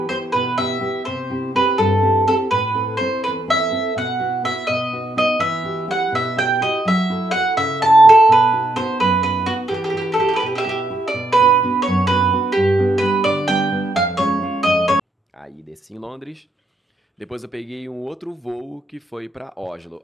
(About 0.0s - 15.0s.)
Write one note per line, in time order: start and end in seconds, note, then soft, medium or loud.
0.09 0.48 B3 soft
0.09 0.48 E4 soft
0.09 0.48 G4 soft
0.09 0.15 C5 medium
0.32 0.80 B2 medium
0.32 0.55 B4 medium
0.58 0.79 B3 soft
0.58 0.80 E4 soft
0.58 0.80 G4 soft
0.58 1.02 E5 medium
0.81 1.00 B3 soft
0.81 1.00 E4 soft
0.81 1.00 G4 soft
1.05 1.53 C3 medium
1.05 1.50 C5 medium
1.30 1.54 C4 soft
1.30 1.53 E4 soft
1.30 1.55 G4 soft
1.54 1.93 C4 soft
1.54 1.93 E4 soft
1.54 1.94 G4 soft
1.54 1.77 B4 medium
1.78 2.24 G2 medium
1.78 2.26 A4 medium
2.03 2.26 C4 soft
2.03 2.26 E4 soft
2.03 2.27 G4 soft
2.27 2.46 C4 soft
2.27 2.46 E4 soft
2.27 2.46 G4 soft
2.27 2.34 A4 medium
2.51 2.97 A2 medium
2.51 2.95 B4 medium
2.74 2.99 C4 soft
2.74 3.00 E4 soft
2.74 3.00 A4 soft
2.97 3.38 C4 soft
2.97 3.38 E4 soft
2.97 3.38 A4 soft
2.97 3.22 C5 medium
3.24 3.71 E2 medium
3.24 3.30 B4 medium
3.48 3.70 C4 soft
3.48 3.70 E4 soft
3.48 3.71 A4 soft
3.48 3.93 E5 medium
3.71 3.90 C4 soft
3.71 3.90 E4 soft
3.71 3.91 A4 soft
3.96 4.42 B2 medium
3.96 4.42 F#5 medium
4.19 4.42 B3 soft
4.19 4.43 E4 soft
4.19 4.43 F#4 soft
4.43 4.63 B3 soft
4.43 4.63 E4 soft
4.43 4.63 F#4 soft
4.43 4.69 E5 medium
4.67 5.15 B2 medium
4.67 5.12 D#5 medium
4.93 5.15 B3 soft
4.93 5.15 D#4 soft
4.93 5.16 F#4 soft
5.16 5.36 B3 soft
5.16 5.35 D#4 soft
5.16 5.36 F#4 soft
5.16 5.40 D#5 medium
5.39 5.86 E3 medium
5.39 5.85 E5 medium
5.64 5.87 E4 soft
5.64 5.87 F#4 soft
5.64 5.87 G4 soft
5.88 6.27 E4 soft
5.88 6.27 F#4 soft
5.88 6.27 G4 soft
5.88 6.14 F#5 medium
6.12 6.59 B2 medium
6.12 6.38 E5 medium
6.37 6.60 E4 soft
6.37 6.60 F#4 soft
6.37 6.60 G4 soft
6.37 6.60 G5 medium
6.61 6.80 E4 soft
6.61 6.80 F#4 soft
6.61 6.80 G4 soft
6.61 6.86 D#5 medium
6.85 7.31 F#3 medium
6.85 7.30 E5 medium
7.10 7.33 E4 soft
7.10 7.33 F#4 soft
7.10 7.34 A4 soft
7.31 7.71 E4 soft
7.31 7.71 F#4 soft
7.31 7.72 A4 soft
7.31 7.54 F#5 medium
7.57 8.02 C#3 medium
7.57 7.79 E5 medium
7.82 8.04 E4 soft
7.82 8.05 F#4 soft
7.82 8.05 A4 soft
7.82 8.03 A5 medium
8.05 8.23 E4 soft
8.05 8.24 F#4 soft
8.05 8.24 A4 soft
8.09 8.28 A4 medium
8.28 8.74 B2 medium
8.28 8.74 B4 medium
8.53 8.75 B3 soft
8.53 8.76 D#4 soft
8.53 8.76 F#4 soft
8.76 9.14 B3 soft
8.76 9.14 D#4 soft
8.76 9.14 F#4 soft
8.76 8.97 C5 medium
9.00 9.45 F#2 medium
9.00 9.21 B4 medium
9.23 9.45 B3 soft
9.23 9.45 D#4 soft
9.23 9.46 F#4 soft
9.23 9.45 B4 medium
9.46 9.65 B3 soft
9.46 9.65 D#4 soft
9.46 9.53 F#4 medium
9.46 9.65 F#4 soft
9.68 10.16 E3 medium
9.68 9.73 G4 medium
9.74 9.82 G4 soft
9.84 9.89 G4 medium
9.90 10.16 E4 soft
9.90 10.18 F#4 soft
9.90 9.96 G4 soft
9.90 10.18 G4 soft
9.97 10.00 G4 soft
10.02 10.11 G4 soft
10.12 10.19 G4 soft
10.12 10.36 A4 medium
10.18 10.56 E4 soft
10.18 10.56 F#4 soft
10.18 10.57 G4 soft
10.18 10.27 G4 soft
10.29 10.32 G4 soft
10.33 10.39 G4 soft
10.33 10.43 B4 medium
10.40 10.88 B2 medium
10.40 10.45 G4 soft
10.46 10.54 G4 soft
10.55 10.63 G4 soft
10.55 11.06 E5 medium
10.64 10.89 E4 soft
10.64 10.89 F#4 soft
10.64 10.68 G4 soft
10.64 10.90 G4 soft
10.69 10.78 G4 medium
10.90 11.09 E4 soft
10.90 11.09 F#4 soft
10.90 11.09 G4 soft
11.08 11.32 D5 medium
11.13 11.60 B2 medium
11.33 11.79 B4 medium
11.40 11.62 B3 soft
11.40 11.62 D4 soft
11.40 11.62 F#4 soft
11.63 12.00 B3 soft
11.63 12.00 D4 soft
11.63 12.00 F#4 soft
11.82 12.07 C#5 medium
11.87 12.32 F#2 medium
12.07 12.31 B3 soft
12.07 12.31 D4 soft
12.07 12.32 F#4 soft
12.07 12.51 B4 medium
12.32 12.51 B3 soft
12.32 12.51 D4 soft
12.32 12.51 F#4 soft
12.52 13.01 G2 medium
12.52 13.02 G4 medium
12.78 13.00 G3 soft
12.78 13.01 B3 soft
12.78 13.01 D4 medium
12.98 13.39 G3 soft
12.98 13.40 B3 soft
12.98 13.24 B4 medium
13.02 13.40 D4 soft
13.24 13.71 D3 medium
13.24 13.49 D5 medium
13.48 13.70 G3 soft
13.48 13.71 B3 soft
13.48 13.71 D4 soft
13.48 13.92 G5 medium
13.71 13.90 G3 soft
13.71 13.91 B3 soft
13.71 13.91 D4 medium
13.95 14.41 F2 medium
13.95 14.02 F5 medium
14.17 14.41 G#3 medium
14.17 14.40 C#4 soft
14.17 14.41 F4 medium
14.17 14.63 C#5 medium
14.42 14.80 G#3 soft
14.42 14.79 C#4 soft
14.42 14.80 F4 medium
14.63 15.00 F2 medium
14.63 14.88 D#5 medium
14.88 15.00 G#3 soft
14.88 15.00 C#4 soft
14.88 15.00 F4 soft
14.88 15.00 C#5 medium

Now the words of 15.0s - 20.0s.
Aí desci em Londres. Depois eu peguei um outro voo que foi pra Oslo.